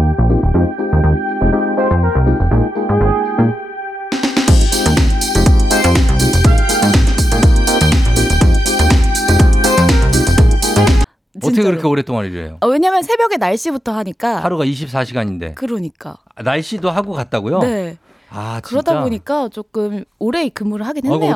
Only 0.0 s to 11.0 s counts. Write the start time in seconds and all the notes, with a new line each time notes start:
Already playing: D#2 G5 G6
0.06 tambourine
0.18 A#1
0.29 A#3 C4 D#4 F4 G4, tambourine
0.43 D#1, tambourine
0.54 F2 G#3 C4 D#4 F4 G4, tambourine
0.78 G#3 C4 D#4 F4 G4, tambourine
0.92 D#2, tambourine
1.03 D#2, tambourine
1.29 tambourine
1.41 F1 G#3 C4 D#4 F4 G4, tambourine
1.52 G#3 C4 D#4 F4 G4, tambourine
1.77 G#3 C4 D#4 F4 G4 C5, tambourine
1.90 F2, tambourine
2.02 A#4, tambourine
2.15 C2
2.26 G#3 C4 D#4 F4 G4, tambourine
2.40 F1, tambourine
2.51 A#1 G#3 A#3 D#4 F4 G#4, tambourine
2.75 G#3 A#3 D#4 F4 G#4, tambourine
2.89 G#2 G#4, tambourine
3.00 G#1, tambourine
3.25 tambourine
3.38 A#2 G#3 A#3 D#4 F4 G#4, tambourine
4.12 snare
4.23 snare
4.37 snare
4.47 F2 G#3 C4 D#4 F4 G4 G5 G6, kick, closed hi-hat, crash, tambourine
4.61 closed hi-hat
4.72 G#3 C4 D#4 F4 G4, open hi-hat, tambourine
4.86 D#2, closed hi-hat, tambourine
4.97 kick, snare, closed hi-hat
5.10 closed hi-hat
5.21 open hi-hat, tambourine
5.35 F1 G#3 C4 D#4 F4 G4, closed hi-hat, tambourine
5.46 G#3 C4 D#4 F4 G4, kick, closed hi-hat
5.60 closed hi-hat
5.70 G#3 C4 D#4 F4 G4 C5, open hi-hat, tambourine
5.84 F2, closed hi-hat, tambourine
5.95 kick, snare, closed hi-hat
6.09 C2, closed hi-hat
6.19 G#3 C4 D#4 F4 G4, open hi-hat, tambourine
6.33 F1, closed hi-hat, tambourine
6.44 A#1 G#3 A#3 D#4 F4 G#4 F5, kick, closed hi-hat
6.58 closed hi-hat
6.68 G#3 A#3 D#4 F4 G#4, open hi-hat, tambourine
6.82 G#2, closed hi-hat, tambourine
6.94 G#1, kick, snare, closed hi-hat
7.07 snare, closed hi-hat
7.18 kick, open hi-hat, tambourine
7.31 A#2 G#3 A#3 D#4 F4 G#4, closed hi-hat, tambourine
7.42 A#3 C4 D#4 F4 G4, kick, closed hi-hat, tambourine
7.56 closed hi-hat
7.67 A#3 C4 D#4 F4 G4, open hi-hat, tambourine
7.81 D#2, closed hi-hat, tambourine
7.92 kick, snare, closed hi-hat
8.05 A#1, closed hi-hat
8.16 A#3 C4 D#4 F4 G4, open hi-hat, tambourine
8.30 D#1, closed hi-hat, tambourine
8.41 F2 G#3 C4 D#4 F4 G4, kick, closed hi-hat, tambourine
8.54 closed hi-hat
8.65 G#3 C4 D#4 F4 G4, open hi-hat, tambourine
8.79 D#2, closed hi-hat, tambourine
8.90 D#2, kick, snare, closed hi-hat
9.04 closed hi-hat
9.15 open hi-hat, tambourine
9.28 F1 G#3 C4 D#4 F4 G4, closed hi-hat, tambourine
9.39 G#3 C4 D#4 F4 G4, kick, closed hi-hat, tambourine
9.53 closed hi-hat
9.64 G#3 C4 D#4 F4 G4 C5, open hi-hat, tambourine
9.77 F2, closed hi-hat, tambourine
9.89 A#4, kick, snare, closed hi-hat
10.02 C2, closed hi-hat
10.13 G#3 C4 D#4 F4 G4, open hi-hat, tambourine
10.27 F1, closed hi-hat, tambourine
10.37 A#1 G#3 A#3 D#4 F4 G#4, kick, closed hi-hat, tambourine
10.51 closed hi-hat
10.62 G#3 A#3 D#4 F4 G#4, open hi-hat, tambourine
10.76 G#2 G#4, closed hi-hat, tambourine
10.87 G#1, kick, snare, closed hi-hat
11.01 snare, closed hi-hat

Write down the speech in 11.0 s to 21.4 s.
어떻게 진짜로. 그렇게 오랫동안 일해요? 아, 왜냐면 새벽에 날씨부터 하니까. 하루가 24시간인데. 그러니까. 날씨도 하고 갔다고요? 네. 아, 그러다 진짜? 보니까 조금 오래 근무를 하긴 아, 했네요.